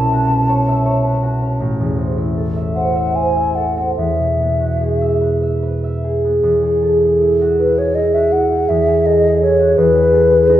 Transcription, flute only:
0.00 1.60 A5 medium
2.76 3.17 F#5 medium
3.16 3.57 G#5 medium
3.55 3.96 F#5 soft
3.97 5.18 E5 soft
7.59 7.80 B4 medium
7.78 7.96 C#5 medium
7.95 8.16 D#5 medium
8.14 8.34 E5 medium
8.32 8.70 F#5 medium
8.69 9.08 E5 medium
9.06 9.41 D#5 medium
9.42 9.79 C#5 medium
9.77 10.60 B4 medium

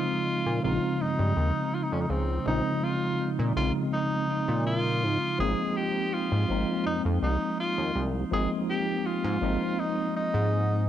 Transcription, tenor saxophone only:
0.00 0.64 F4 loud
0.64 1.03 F4 loud
1.01 1.75 D#4 loud
1.74 1.84 F4 medium
1.83 1.94 D#4 medium
1.92 2.02 C#4 medium
2.01 2.12 D#4 medium
2.10 2.47 C4 medium
2.48 2.85 D#4 loud
2.83 3.30 F4 loud
3.56 3.72 F4 loud
3.93 4.62 D#4 loud
4.66 5.36 F4 loud
5.40 5.78 G#4 loud
5.77 6.15 G4 loud
6.13 6.86 F4 loud
6.86 7.02 D#4 loud
7.23 7.57 D#4 loud
7.60 8.03 F4 loud
8.33 8.49 G#4 loud
8.70 9.07 G4 loud
9.06 9.81 F4 loud
9.79 10.16 D#4 loud
10.16 10.85 D#4 loud

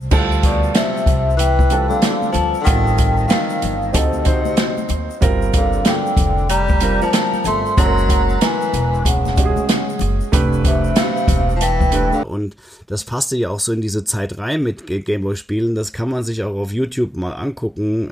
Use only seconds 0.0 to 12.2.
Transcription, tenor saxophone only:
0.44 0.73 B2 medium
0.75 1.35 C3 medium
1.37 1.86 E3 medium
1.88 2.30 D3 medium
2.32 2.59 F3 medium
2.61 2.63 D3 medium
2.61 3.25 D#3 medium
3.28 3.89 D#3 medium
3.93 4.85 C3 medium
5.56 5.85 D3 medium
5.88 6.47 D3 medium
6.50 6.98 G3 medium
7.02 7.43 F3 medium
7.46 7.76 A3 medium
7.77 8.37 F#3 medium
8.42 9.01 E3 medium
9.05 9.97 C#3 medium
10.66 10.95 C3 medium
10.98 11.52 C3 medium
11.56 11.60 F3 medium
11.62 12.10 E3 medium
12.13 12.23 D3 medium

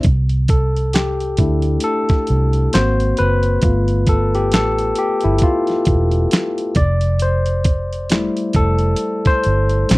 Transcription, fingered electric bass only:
0.06 1.35 C2 loud
1.40 1.77 D2 medium
2.30 2.67 C2 medium
2.75 3.12 G#1 medium
3.20 3.57 F#1 medium
3.64 4.54 G1 loud
4.54 4.91 A1 medium
5.25 5.40 G1 medium
5.88 6.25 E1 medium
6.77 8.27 F1 medium
8.56 8.93 F1 medium
9.46 9.83 G1 medium
9.91 9.98 A#1 loud

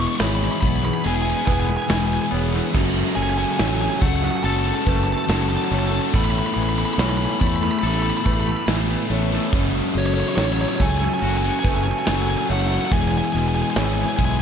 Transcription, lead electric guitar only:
0.00 0.07 C#6 loud
0.07 0.15 C#6 medium
0.15 0.19 C#6 loud
0.20 0.28 B5 loud
0.28 0.35 B5 medium
0.35 0.43 B5 loud
0.44 0.51 B5 medium
0.51 0.60 B5 loud
0.61 0.67 B5 medium
0.68 0.76 B5 loud
0.76 0.84 B5 medium
0.85 0.93 B5 medium
0.94 1.02 B5 medium
1.07 1.14 G#5 medium
1.15 1.21 G#5 medium
1.22 1.29 G#5 medium
1.30 1.36 G#5 medium
1.37 1.44 G#5 medium
1.46 1.52 G#5 medium
1.53 1.60 G#5 medium
1.60 1.67 G#5 medium
1.67 1.75 G#5 medium
1.77 1.82 G#5 medium
1.82 1.90 G#5 medium
1.91 1.98 G#5 medium
1.98 2.06 G#5 medium
2.06 2.13 G#5 medium
2.13 2.21 G#5 medium
2.22 2.30 G#5 medium
3.15 3.23 G#5 medium
3.23 3.29 G#5 medium
3.30 3.37 G#5 medium
3.38 3.44 G#5 medium
3.45 3.52 G#5 medium
3.53 3.60 G#5 medium
3.60 3.67 G#5 medium
3.68 3.74 G#5 medium
3.75 3.81 G#5 medium
3.81 3.89 G#5 medium
3.90 3.98 G#5 medium
4.01 4.07 F#5 loud
4.07 4.15 F#5 medium
4.16 4.23 F#5 medium
4.24 4.30 F#5 medium
4.31 4.37 F#5 medium
4.37 4.43 F#5 medium
4.44 4.50 A5 loud
4.50 4.58 A5 medium
4.59 4.65 A5 medium
4.66 4.73 A5 medium
4.74 4.82 A5 loud
4.82 4.88 A5 medium
4.89 4.96 A5 loud
4.96 5.03 A5 medium
5.04 5.11 A5 loud
5.12 5.18 A5 medium
5.18 5.24 A5 loud
5.25 5.32 A5 medium
5.34 5.41 A5 loud
5.41 5.49 A5 medium
5.49 5.56 A5 medium
5.57 5.64 A5 medium
5.64 5.71 A5 medium
5.71 5.78 A5 medium
5.79 5.86 A5 medium
5.87 5.94 A5 medium
5.94 6.01 A5 medium
6.02 6.09 A5 medium
6.16 6.23 B5 loud
6.25 6.30 B5 medium
6.30 6.38 B5 medium
6.38 6.46 B5 medium
6.46 6.54 B5 loud
6.54 6.62 B5 medium
6.63 6.69 B5 medium
6.69 6.77 B5 medium
6.78 6.85 B5 medium
6.85 6.93 B5 medium
6.93 7.00 B5 loud
7.00 7.08 B5 medium
7.09 7.17 B5 loud
7.17 7.24 B5 medium
7.25 7.31 B5 loud
7.32 7.40 B5 medium
7.40 7.47 B5 loud
7.47 7.55 B5 medium
7.56 7.62 B5 loud
7.63 7.71 B5 medium
7.71 7.79 B5 loud
7.79 7.87 B5 medium
7.87 7.94 B5 loud
7.94 8.02 B5 medium
8.02 8.10 B5 loud
8.10 8.17 B5 medium
8.17 8.25 B5 medium
8.26 8.33 B5 medium
8.34 8.40 B5 medium
8.41 8.48 B5 medium
8.49 8.56 B5 medium
8.57 8.64 B5 medium
9.98 10.06 C#5 medium
10.06 10.14 C#5 medium
10.14 10.20 C#5 medium
10.20 10.28 C#5 medium
10.29 10.35 C#5 medium
10.36 10.44 C#5 medium
10.45 10.52 C#5 medium
10.52 10.60 C#5 medium
10.61 10.68 C#5 medium
10.69 10.76 C#5 medium
10.76 10.84 C#5 medium
10.82 10.89 G#5 loud
10.90 10.97 G#5 medium
10.98 11.04 G#5 loud
11.05 11.12 G#5 medium
11.14 11.19 G#5 loud
11.20 11.28 G#5 medium
11.29 11.36 G#5 loud
11.37 11.43 G#5 loud
11.43 11.51 G#5 loud
11.51 11.59 G#5 loud
11.59 11.67 G#5 loud
11.68 11.75 G#5 loud
11.75 11.83 G#5 loud
11.84 11.91 G#5 loud
11.91 11.98 G#5 loud
11.99 12.06 G#5 loud
12.06 12.14 G#5 loud
12.15 12.22 G#5 loud
12.22 12.30 G#5 loud
12.30 12.38 G#5 loud
12.38 12.46 G#5 loud
12.52 12.60 F#5 loud
12.60 12.67 F#5 medium
12.67 12.76 F#5 loud
12.77 12.85 F#5 medium
12.85 12.93 F#5 medium
12.93 13.01 G#5 loud
13.02 13.08 G#5 medium
13.08 13.16 G#5 medium
13.18 13.24 G#5 medium
13.25 13.32 G#5 medium
13.32 13.38 G#5 medium
13.39 13.47 G#5 medium
13.48 13.54 G#5 medium
13.55 13.62 G#5 medium
13.62 13.70 G#5 medium
13.70 13.77 G#5 medium
13.78 13.85 G#5 medium
13.86 13.93 G#5 loud
13.94 14.01 G#5 medium
14.02 14.08 G#5 loud
14.09 14.16 G#5 medium
14.17 14.24 G#5 loud
14.25 14.31 G#5 medium
14.32 14.39 G#5 loud

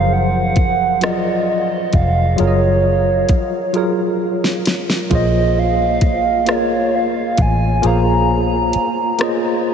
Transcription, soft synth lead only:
0.00 0.14 F5 loud
0.13 1.05 F#5 loud
1.03 1.48 D#5 medium
1.49 1.96 D#5 medium
1.95 2.41 F5 medium
2.40 4.21 C#5 medium
5.14 5.60 D#5 medium
5.59 6.52 F5 loud
6.50 6.97 C#5 medium
6.95 7.43 F5 medium
7.41 7.88 G#5 loud
7.86 9.67 A#5 loud

